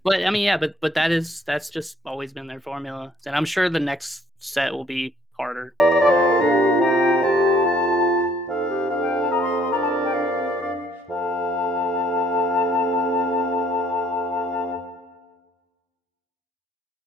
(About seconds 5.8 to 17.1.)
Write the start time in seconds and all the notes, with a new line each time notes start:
Already playing: E2 E4 D5 A#5
5.91 D5
6.01 F2 F4 D5 F5 A5
6.11 C5
6.31 A#4
6.40 A#2 D4 A4 A#5
6.51 G4
6.72 F4
6.80 C3 E4 G4 G5 A#5
6.93 F4
7.12 G4
7.22 F2 F4 G4 A5
7.65 F4 A5
8.49 F2 D#4 A4 F5
8.70 G4
8.89 D4 A4 F5
9.00 G5
9.21 A5
9.31 C4 D#5 A#5
9.42 C6
9.62 C6
9.71 D4 A#4 D5 A#5
9.82 A5
10.03 G5
10.13 D4 F5
10.37 C4
10.60 D4 A#4 D5
11.09 F2 C4 A4 F5 A5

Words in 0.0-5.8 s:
But I mean, yeah, but but that is that's just always been their formula, and I'm sure the next set will be harder.